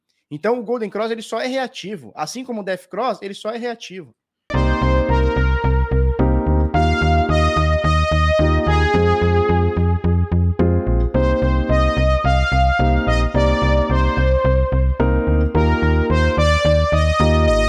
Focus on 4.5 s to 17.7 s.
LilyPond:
<<
  \new Staff \with { instrumentName = "Analog polysynth" } { \time 4/4 \key c \minor \tempo 4 = 109 c''4 bes'2 r4 | f''4 ees''4 ees''4. aes'8~ | aes'2~ aes'8 r4. | c''4 ees''4 f''4. ees''8 |
d''4 c''2 r4 | bes'4 c''8 d''4 ees''4 ees''8 | }
  \new Staff \with { instrumentName = "Grand piano" } { \time 4/4 \key c \minor <bes c' ees' g'>4. r4. <bes c' ees' g'>8. r16 | <bes ees' f' g'>4. r4. <bes ees' f' g'>8. r16 | <aes c' f' aes'>4. r4. <aes c' f' aes'>8. r16 | <bes c' ees' g'>4. r4. <bes c' ees' g'>8. r16 |
<bes c' ees' g'>4. r4. <bes c' ees' bes'>8. r16 | <bes ees' f' g'>4. r4. <bes ees' f' g'>8. r16 | }
  \new Staff \with { instrumentName = "FM bass" } { \clef bass \time 4/4 \key c \minor c,8 c,8 c,8 c,8 c,8 c,8 c,8 d,8 | ees,8 ees,8 ees,8 ees,8 ees,8 ees,8 ees,8 ees,8 | f,8 f,8 f,8 f,8 f,8 f,8 f,8 bes,,8 | c,8 c,8 c,8 c,8 c,8 c,8 c,8 bes,,8 |
c,8 c,8 c,8 c,8 c,8 c,8 c,8 d,8 | ees,8 ees,8 ees,8 ees,8 ees,8 ees,8 ees,8 aes,,8 | }
>>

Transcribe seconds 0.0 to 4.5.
Então o Golden Cross ele só é reativo. Assim como o Death Cross, ele só é reativo.